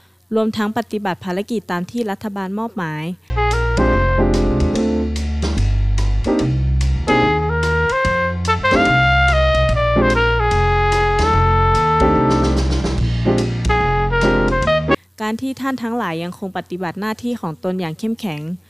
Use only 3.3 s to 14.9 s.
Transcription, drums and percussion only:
3.51 hi-hat pedal, ride
3.77 kick, ride
4.34 cross-stick, hi-hat pedal, ride
4.60 ride
4.75 ride
5.16 hi-hat pedal, ride
5.42 snare, ride
5.57 ride
5.98 cross-stick, hi-hat pedal, ride
6.24 ride
6.39 ride
6.81 hi-hat pedal, ride
7.08 ride
7.63 cross-stick, hi-hat pedal, ride
7.89 ride
8.04 ride
8.45 hi-hat pedal, ride
8.71 snare, ride
8.85 ride
9.28 cross-stick, hi-hat pedal, ride
9.54 ride
9.69 ride
10.10 hi-hat pedal, ride
10.51 ride
10.92 cross-stick, hi-hat pedal, ride
11.18 snare, ride
11.75 hi-hat pedal, ride
12.00 kick, ride
12.29 snare
12.43 snare
12.56 snare, hi-hat pedal
12.70 snare
12.84 snare
12.98 kick, crash
13.38 hi-hat pedal, ride
13.65 kick, ride
14.21 cross-stick, hi-hat pedal, ride
14.48 ride
14.62 ride

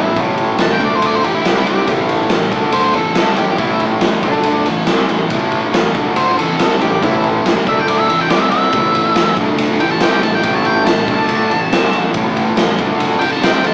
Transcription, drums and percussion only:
0.16 kick, ride
0.37 ride
0.58 snare, ride
0.80 kick, ride
1.02 ride
1.24 ride
1.45 snare, ride
1.67 ride
1.87 kick, ride
2.09 ride
2.30 snare, ride
2.52 kick, ride
2.72 ride
2.93 ride
3.15 snare, ride
3.36 snare, ride
3.58 kick, ride
3.80 ride
4.01 snare, ride
4.23 kick, ride
4.43 ride
4.66 ride
4.87 snare, ride
5.09 ride
5.30 kick, ride
5.52 ride
5.74 snare, ride
5.95 kick, ride
6.16 ride
6.39 ride
6.59 snare, ride
6.81 snare, ride
7.03 kick, ride
7.24 ride
7.46 snare, ride
7.67 kick, ride
7.88 ride
8.10 ride
8.30 snare, ride
8.51 snare, ride
8.73 kick, ride
8.95 ride
9.16 snare, ride
9.36 kick, ride
9.58 ride
9.80 ride
10.00 snare, ride
10.23 snare, ride
10.43 kick, ride
10.65 ride
10.86 snare, ride
11.08 kick, ride
11.29 ride
11.51 ride
11.72 snare, ride
11.93 ride
12.14 kick, ride
12.37 ride
12.57 snare, ride
12.79 kick, ride
13.00 ride
13.21 ride
13.43 snare, ride
13.64 ride

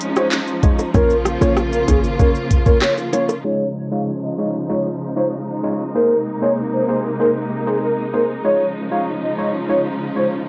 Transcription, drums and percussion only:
0.01 closed hi-hat, shaker
0.16 cross-stick, shaker
0.32 clap, shaker
0.47 shaker
0.63 kick, closed hi-hat, low bongo, shaker
0.79 high bongo, shaker
0.94 kick, high bongo, shaker
1.10 shaker
1.25 cross-stick, closed hi-hat, shaker
1.41 high bongo, shaker
1.57 cross-stick, shaker
1.73 shaker
1.88 kick, closed hi-hat, high bongo, low bongo, shaker
2.04 shaker
2.19 kick, high bongo, shaker
2.35 shaker
2.51 kick, closed hi-hat, shaker
2.66 kick, shaker
2.82 cross-stick, clap, shaker
2.98 high bongo, shaker
3.13 closed hi-hat, low bongo, shaker
3.29 high bongo, shaker

